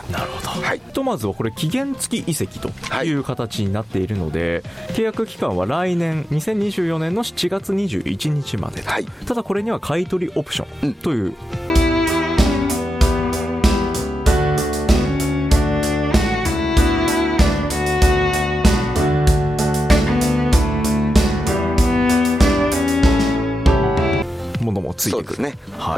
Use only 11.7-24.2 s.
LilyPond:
<<
  \new Staff \with { instrumentName = "Grand piano" } { \time 4/4 \key d \major \tempo 4 = 96 << { r1 | r1 | r1 | r1 |
r2. a''16 fis''16 e''8 | } \\ { <b e' g'>8 <b e' g'>8 <b e' g'>4 <b e' g'>4 <b e' g'>4 | <a d' fis'>8 <a d' fis'>8 <a fis'>4 <a d' fis'>4 <a d' fis'>4 | <b d' fis'>8 <b d' fis'>8 <b d' fis'>4 <b d' fis'>4 <b d' fis'>8 <a d' fis'>8~ | <a d' fis'>8 <a d' fis'>8 <a d' fis'>4 <a d' e'>4 <a d' fis'>8 <b e' g'>8~ |
<b e' g'>8 <b e' g'>8 <b e' g'>4 <cis' e' a'>4 <cis' e' g'>4 | } >> }
  \new Staff \with { instrumentName = "Grand piano" } { \clef bass \time 4/4 \key d \major e4 r2. | d4. r2 r8 | d4. r2 d8~ | d4 r2 r8 e8~ |
e4 r4 a,4. r8 | }
  \new Staff \with { instrumentName = "Cello" } { \time 4/4 \key d \major e'4 cis'8 b2 r8 | r4 b16 cis'8. d'4 fis'8 e'8~ | e'4 d'8 fis'2 r8 | r4 d'16 b8. a4 a8 g8 |
b4 d'8 cis'4. r8 e'8 | }
  \new Staff \with { instrumentName = "Picked electric bass" } { \clef bass \time 4/4 \key d \major e,8 e,8 e,8 e,8 e,8 e,8 e,8 cis,8 | d,8 d,8 d,8 d,8 d,8 d,8 a,,8 cis,8 | d,8 d,8 d,8 d,8 d,8 d,8 b,,8 d,8~ | d,8 d,8 d,8 d,8 d,8 d,8 d,8 e,8~ |
e,8 e,8 e,8 e,8 a,,8 a,,8 a,,8 cis,8 | }
  \new DrumStaff \with { instrumentName = "Drums" } \drummode { \time 4/4 <hh bd>8 hh8 <hh bd sn>8 hh8 <hh bd>8 hh8 <hh bd sn>8 hh8 | <hh bd>8 hh16 hh16 <hh bd sn>8 hh8 <hh bd>8 hh8 <hh bd sn>8 <hh tomfh>8 | <hh bd>8 hh8 <hh bd sn>8 hh16 hh16 <hh bd>8 hh8 <hh bd sn>8 <hh tomfh>8 | <hh bd>8 hh16 hh16 <hh bd sn>8 hh8 <hh bd>8 hh8 <hh bd sn>8 <hh tomfh>8 |
<hh bd>8 hh16 hh16 <hh bd sn>8 hh16 hh16 <bd sn>16 sn8. <bd toml>8 tomfh16 tomfh16 | }
>>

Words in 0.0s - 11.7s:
なるほど、はい。ひとまずはこれ期限付き移籍とはいいう形になっているので、契約期間は来年2024年の7月21日までと、はい。ただこれには買い取りオプションという